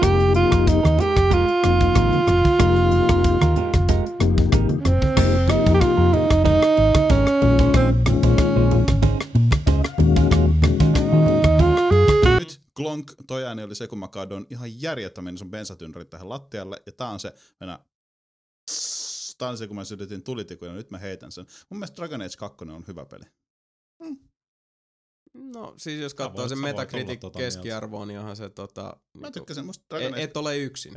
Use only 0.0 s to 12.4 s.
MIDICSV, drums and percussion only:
0, 0, Header, 1, 2, 480
1, 0, Start_track
1, 0, Tempo, 641711
1, 24, Time_signature, 4, 2, 24, 8
1, 9265, End_track
2, 0, Start_track
2, 0, Title_t, "Drums"
2, 20, Note_on_c, 9, 42, 89
2, 21, Note_on_c, 9, 36, 86
2, 21, Note_on_c, 9, 37, 83
2, 95, Note_off_c, 9, 37, 0
2, 95, Note_off_c, 9, 42, 0
2, 96, Note_off_c, 9, 36, 0
2, 151, Note_on_c, 9, 42, 36
2, 226, Note_off_c, 9, 42, 0
2, 258, Note_on_c, 9, 42, 63
2, 332, Note_off_c, 9, 42, 0
2, 388, Note_on_c, 9, 37, 81
2, 388, Note_on_c, 9, 42, 34
2, 390, Note_on_c, 9, 36, 72
2, 462, Note_off_c, 9, 42, 0
2, 463, Note_off_c, 9, 37, 0
2, 465, Note_off_c, 9, 36, 0
2, 504, Note_on_c, 9, 36, 95
2, 505, Note_on_c, 9, 42, 71
2, 579, Note_off_c, 9, 36, 0
2, 580, Note_off_c, 9, 42, 0
2, 634, Note_on_c, 9, 63, 65
2, 636, Note_on_c, 9, 42, 34
2, 637, Note_on_c, 9, 37, 77
2, 709, Note_off_c, 9, 63, 0
2, 711, Note_off_c, 9, 42, 0
2, 712, Note_off_c, 9, 37, 0
2, 738, Note_on_c, 9, 64, 66
2, 750, Note_on_c, 9, 42, 58
2, 813, Note_off_c, 9, 64, 0
2, 825, Note_off_c, 9, 42, 0
2, 870, Note_on_c, 9, 42, 27
2, 871, Note_on_c, 9, 37, 62
2, 872, Note_on_c, 9, 36, 74
2, 945, Note_off_c, 9, 42, 0
2, 946, Note_off_c, 9, 36, 0
2, 946, Note_off_c, 9, 37, 0
2, 980, Note_on_c, 9, 42, 68
2, 982, Note_on_c, 9, 36, 68
2, 1055, Note_off_c, 9, 42, 0
2, 1057, Note_off_c, 9, 36, 0
2, 1110, Note_on_c, 9, 42, 29
2, 1184, Note_off_c, 9, 42, 0
2, 1223, Note_on_c, 9, 42, 54
2, 1224, Note_on_c, 9, 37, 71
2, 1298, Note_off_c, 9, 42, 0
2, 1299, Note_off_c, 9, 37, 0
2, 1349, Note_on_c, 9, 42, 30
2, 1351, Note_on_c, 9, 36, 72
2, 1423, Note_off_c, 9, 42, 0
2, 1426, Note_off_c, 9, 36, 0
2, 1461, Note_on_c, 9, 37, 76
2, 1461, Note_on_c, 9, 42, 71
2, 1463, Note_on_c, 9, 36, 86
2, 1535, Note_off_c, 9, 42, 0
2, 1536, Note_off_c, 9, 37, 0
2, 1538, Note_off_c, 9, 36, 0
2, 1589, Note_on_c, 9, 42, 32
2, 1593, Note_on_c, 9, 63, 55
2, 1664, Note_off_c, 9, 42, 0
2, 1668, Note_off_c, 9, 63, 0
2, 1699, Note_on_c, 9, 64, 59
2, 1702, Note_on_c, 9, 37, 70
2, 1702, Note_on_c, 9, 42, 50
2, 1774, Note_off_c, 9, 64, 0
2, 1776, Note_off_c, 9, 42, 0
2, 1777, Note_off_c, 9, 37, 0
2, 1827, Note_on_c, 9, 63, 53
2, 1833, Note_on_c, 9, 36, 83
2, 1902, Note_off_c, 9, 63, 0
2, 1908, Note_off_c, 9, 36, 0
2, 1941, Note_on_c, 9, 37, 89
2, 1941, Note_on_c, 9, 42, 86
2, 1944, Note_on_c, 9, 36, 88
2, 2015, Note_off_c, 9, 42, 0
2, 2016, Note_off_c, 9, 37, 0
2, 2019, Note_off_c, 9, 36, 0
2, 2066, Note_on_c, 9, 42, 34
2, 2140, Note_off_c, 9, 42, 0
2, 2179, Note_on_c, 9, 63, 53
2, 2182, Note_on_c, 9, 42, 57
2, 2253, Note_off_c, 9, 63, 0
2, 2257, Note_off_c, 9, 42, 0
2, 2310, Note_on_c, 9, 42, 37
2, 2311, Note_on_c, 9, 37, 83
2, 2313, Note_on_c, 9, 36, 79
2, 2385, Note_off_c, 9, 42, 0
2, 2386, Note_off_c, 9, 37, 0
2, 2388, Note_off_c, 9, 36, 0
2, 2425, Note_on_c, 9, 42, 68
2, 2427, Note_on_c, 9, 36, 101
2, 2500, Note_off_c, 9, 42, 0
2, 2501, Note_off_c, 9, 36, 0
2, 2550, Note_on_c, 9, 63, 62
2, 2554, Note_on_c, 9, 42, 36
2, 2555, Note_on_c, 9, 37, 82
2, 2625, Note_off_c, 9, 63, 0
2, 2629, Note_off_c, 9, 42, 0
2, 2630, Note_off_c, 9, 37, 0
2, 2663, Note_on_c, 9, 64, 58
2, 2664, Note_on_c, 9, 42, 55
2, 2738, Note_off_c, 9, 64, 0
2, 2739, Note_off_c, 9, 42, 0
2, 2792, Note_on_c, 9, 63, 50
2, 2794, Note_on_c, 9, 42, 34
2, 2795, Note_on_c, 9, 36, 69
2, 2795, Note_on_c, 9, 37, 70
2, 2866, Note_off_c, 9, 63, 0
2, 2869, Note_off_c, 9, 42, 0
2, 2870, Note_off_c, 9, 36, 0
2, 2870, Note_off_c, 9, 37, 0
2, 2906, Note_on_c, 9, 42, 81
2, 2908, Note_on_c, 9, 36, 78
2, 2981, Note_off_c, 9, 42, 0
2, 2983, Note_off_c, 9, 36, 0
2, 3040, Note_on_c, 9, 42, 35
2, 3115, Note_off_c, 9, 42, 0
2, 3144, Note_on_c, 9, 42, 54
2, 3145, Note_on_c, 9, 37, 69
2, 3219, Note_off_c, 9, 42, 0
2, 3220, Note_off_c, 9, 37, 0
2, 3275, Note_on_c, 9, 36, 81
2, 3350, Note_off_c, 9, 36, 0
2, 3382, Note_on_c, 9, 42, 73
2, 3383, Note_on_c, 9, 37, 78
2, 3386, Note_on_c, 9, 36, 97
2, 3457, Note_off_c, 9, 42, 0
2, 3458, Note_off_c, 9, 37, 0
2, 3461, Note_off_c, 9, 36, 0
2, 3510, Note_on_c, 9, 42, 37
2, 3510, Note_on_c, 9, 63, 64
2, 3584, Note_off_c, 9, 42, 0
2, 3585, Note_off_c, 9, 63, 0
2, 3627, Note_on_c, 9, 64, 63
2, 3629, Note_on_c, 9, 37, 70
2, 3629, Note_on_c, 9, 42, 50
2, 3702, Note_off_c, 9, 64, 0
2, 3703, Note_off_c, 9, 42, 0
2, 3704, Note_off_c, 9, 37, 0
2, 3753, Note_on_c, 9, 63, 68
2, 3755, Note_on_c, 9, 36, 77
2, 3828, Note_off_c, 9, 63, 0
2, 3830, Note_off_c, 9, 36, 0
2, 3866, Note_on_c, 9, 37, 87
2, 3866, Note_on_c, 9, 49, 101
2, 3868, Note_on_c, 9, 36, 87
2, 3940, Note_off_c, 9, 49, 0
2, 3941, Note_off_c, 9, 37, 0
2, 3942, Note_off_c, 9, 36, 0
2, 4096, Note_on_c, 9, 63, 59
2, 4096, Note_on_c, 9, 64, 64
2, 4110, Note_on_c, 9, 51, 60
2, 4111, Note_on_c, 9, 37, 83
2, 4171, Note_off_c, 9, 63, 0
2, 4171, Note_off_c, 9, 64, 0
2, 4185, Note_off_c, 9, 37, 0
2, 4185, Note_off_c, 9, 51, 0
2, 4237, Note_on_c, 9, 36, 76
2, 4237, Note_on_c, 9, 51, 53
2, 4312, Note_off_c, 9, 36, 0
2, 4312, Note_off_c, 9, 51, 0
2, 4348, Note_on_c, 9, 37, 73
2, 4348, Note_on_c, 9, 51, 58
2, 4349, Note_on_c, 9, 36, 90
2, 4422, Note_off_c, 9, 51, 0
2, 4423, Note_off_c, 9, 37, 0
2, 4424, Note_off_c, 9, 36, 0
2, 4588, Note_on_c, 9, 64, 65
2, 4590, Note_on_c, 9, 51, 60
2, 4662, Note_off_c, 9, 64, 0
2, 4665, Note_off_c, 9, 51, 0
2, 4715, Note_on_c, 9, 51, 47
2, 4716, Note_on_c, 9, 36, 74
2, 4716, Note_on_c, 9, 37, 72
2, 4790, Note_off_c, 9, 51, 0
2, 4791, Note_off_c, 9, 36, 0
2, 4791, Note_off_c, 9, 37, 0
2, 4822, Note_on_c, 9, 63, 59
2, 4829, Note_on_c, 9, 36, 78
2, 4831, Note_on_c, 9, 51, 52
2, 4896, Note_off_c, 9, 63, 0
2, 4903, Note_off_c, 9, 36, 0
2, 4906, Note_off_c, 9, 51, 0
2, 4956, Note_on_c, 9, 37, 82
2, 5030, Note_off_c, 9, 37, 0
2, 5065, Note_on_c, 9, 51, 56
2, 5140, Note_off_c, 9, 51, 0
2, 5195, Note_on_c, 9, 51, 57
2, 5196, Note_on_c, 9, 37, 81
2, 5197, Note_on_c, 9, 36, 80
2, 5200, Note_on_c, 9, 63, 70
2, 5270, Note_off_c, 9, 37, 0
2, 5270, Note_off_c, 9, 51, 0
2, 5272, Note_off_c, 9, 36, 0
2, 5275, Note_off_c, 9, 63, 0
2, 5306, Note_on_c, 9, 51, 56
2, 5309, Note_on_c, 9, 36, 102
2, 5313, Note_on_c, 9, 64, 63
2, 5381, Note_off_c, 9, 51, 0
2, 5384, Note_off_c, 9, 36, 0
2, 5388, Note_off_c, 9, 64, 0
2, 5437, Note_on_c, 9, 37, 70
2, 5511, Note_off_c, 9, 37, 0
2, 5549, Note_on_c, 9, 51, 58
2, 5549, Note_on_c, 9, 64, 59
2, 5623, Note_off_c, 9, 51, 0
2, 5624, Note_off_c, 9, 64, 0
2, 5674, Note_on_c, 9, 51, 53
2, 5677, Note_on_c, 9, 36, 87
2, 5749, Note_off_c, 9, 51, 0
2, 5752, Note_off_c, 9, 36, 0
2, 5790, Note_on_c, 9, 36, 90
2, 5790, Note_on_c, 9, 51, 64
2, 5791, Note_on_c, 9, 37, 86
2, 5865, Note_off_c, 9, 36, 0
2, 5865, Note_off_c, 9, 51, 0
2, 5866, Note_off_c, 9, 37, 0
2, 6029, Note_on_c, 9, 37, 85
2, 6029, Note_on_c, 9, 51, 66
2, 6036, Note_on_c, 9, 63, 55
2, 6036, Note_on_c, 9, 64, 55
2, 6103, Note_off_c, 9, 51, 0
2, 6104, Note_off_c, 9, 37, 0
2, 6111, Note_off_c, 9, 63, 0
2, 6111, Note_off_c, 9, 64, 0
2, 6158, Note_on_c, 9, 36, 68
2, 6158, Note_on_c, 9, 51, 59
2, 6232, Note_off_c, 9, 51, 0
2, 6233, Note_off_c, 9, 36, 0
2, 6269, Note_on_c, 9, 51, 59
2, 6270, Note_on_c, 9, 36, 99
2, 6270, Note_on_c, 9, 37, 75
2, 6344, Note_off_c, 9, 51, 0
2, 6345, Note_off_c, 9, 36, 0
2, 6345, Note_off_c, 9, 37, 0
2, 6516, Note_on_c, 9, 51, 63
2, 6518, Note_on_c, 9, 64, 61
2, 6591, Note_off_c, 9, 51, 0
2, 6593, Note_off_c, 9, 64, 0
2, 6642, Note_on_c, 9, 36, 74
2, 6643, Note_on_c, 9, 51, 55
2, 6644, Note_on_c, 9, 37, 63
2, 6648, Note_on_c, 9, 63, 61
2, 6716, Note_off_c, 9, 36, 0
2, 6718, Note_off_c, 9, 51, 0
2, 6719, Note_off_c, 9, 37, 0
2, 6723, Note_off_c, 9, 63, 0
2, 6750, Note_on_c, 9, 63, 52
2, 6752, Note_on_c, 9, 36, 76
2, 6755, Note_on_c, 9, 51, 56
2, 6825, Note_off_c, 9, 63, 0
2, 6827, Note_off_c, 9, 36, 0
2, 6829, Note_off_c, 9, 51, 0
2, 6885, Note_on_c, 9, 37, 74
2, 6960, Note_off_c, 9, 37, 0
2, 6995, Note_on_c, 9, 51, 61
2, 7070, Note_off_c, 9, 51, 0
2, 7112, Note_on_c, 9, 63, 67
2, 7121, Note_on_c, 9, 36, 79
2, 7124, Note_on_c, 9, 37, 75
2, 7124, Note_on_c, 9, 51, 60
2, 7187, Note_off_c, 9, 63, 0
2, 7196, Note_off_c, 9, 36, 0
2, 7198, Note_off_c, 9, 51, 0
2, 7199, Note_off_c, 9, 37, 0
2, 7233, Note_on_c, 9, 64, 56
2, 7234, Note_on_c, 9, 36, 94
2, 7238, Note_on_c, 9, 51, 53
2, 7308, Note_off_c, 9, 64, 0
2, 7309, Note_off_c, 9, 36, 0
2, 7312, Note_off_c, 9, 51, 0
2, 7364, Note_on_c, 9, 37, 78
2, 7439, Note_off_c, 9, 37, 0
2, 7467, Note_on_c, 9, 64, 58
2, 7478, Note_on_c, 9, 51, 61
2, 7542, Note_off_c, 9, 64, 0
2, 7552, Note_off_c, 9, 51, 0
2, 7603, Note_on_c, 9, 36, 85
2, 7608, Note_on_c, 9, 51, 58
2, 7678, Note_off_c, 9, 36, 0
2, 7683, Note_off_c, 9, 51, 0
2, 7715, Note_on_c, 9, 36, 91
2, 7722, Note_on_c, 9, 51, 66
2, 7723, Note_on_c, 9, 37, 85
2, 7789, Note_off_c, 9, 36, 0
2, 7797, Note_off_c, 9, 37, 0
2, 7797, Note_off_c, 9, 51, 0
2, 7945, Note_on_c, 9, 63, 61
2, 7945, Note_on_c, 9, 64, 63
2, 7955, Note_on_c, 9, 51, 62
2, 7956, Note_on_c, 9, 37, 82
2, 8020, Note_off_c, 9, 63, 0
2, 8020, Note_off_c, 9, 64, 0
2, 8030, Note_off_c, 9, 51, 0
2, 8031, Note_off_c, 9, 37, 0
2, 8080, Note_on_c, 9, 36, 83
2, 8080, Note_on_c, 9, 51, 56
2, 8155, Note_off_c, 9, 36, 0
2, 8155, Note_off_c, 9, 51, 0
2, 8193, Note_on_c, 9, 36, 94
2, 8197, Note_on_c, 9, 37, 70
2, 8197, Note_on_c, 9, 51, 63
2, 8267, Note_off_c, 9, 36, 0
2, 8271, Note_off_c, 9, 51, 0
2, 8272, Note_off_c, 9, 37, 0
2, 8422, Note_on_c, 9, 64, 60
2, 8436, Note_on_c, 9, 51, 56
2, 8497, Note_off_c, 9, 64, 0
2, 8511, Note_off_c, 9, 51, 0
2, 8544, Note_on_c, 9, 63, 62
2, 8557, Note_on_c, 9, 51, 51
2, 8558, Note_on_c, 9, 36, 81
2, 8558, Note_on_c, 9, 37, 81
2, 8618, Note_off_c, 9, 63, 0
2, 8632, Note_off_c, 9, 36, 0
2, 8632, Note_off_c, 9, 51, 0
2, 8633, Note_off_c, 9, 37, 0
2, 8660, Note_on_c, 9, 63, 57
2, 8671, Note_on_c, 9, 36, 88
2, 8676, Note_on_c, 9, 51, 62
2, 8735, Note_off_c, 9, 63, 0
2, 8746, Note_off_c, 9, 36, 0
2, 8750, Note_off_c, 9, 51, 0
2, 8805, Note_on_c, 9, 37, 70
2, 8880, Note_off_c, 9, 37, 0
2, 8916, Note_on_c, 9, 51, 55
2, 8991, Note_off_c, 9, 51, 0
2, 9032, Note_on_c, 9, 63, 74
2, 9038, Note_on_c, 9, 36, 78
2, 9044, Note_on_c, 9, 37, 76
2, 9044, Note_on_c, 9, 51, 59
2, 9107, Note_off_c, 9, 63, 0
2, 9113, Note_off_c, 9, 36, 0
2, 9118, Note_off_c, 9, 51, 0
2, 9119, Note_off_c, 9, 37, 0
2, 9143, Note_on_c, 9, 64, 61
2, 9151, Note_on_c, 9, 36, 104
2, 9156, Note_on_c, 9, 51, 51
2, 9218, Note_off_c, 9, 64, 0
2, 9225, Note_off_c, 9, 36, 0
2, 9231, Note_off_c, 9, 51, 0
2, 9265, End_track
0, 0, End_of_file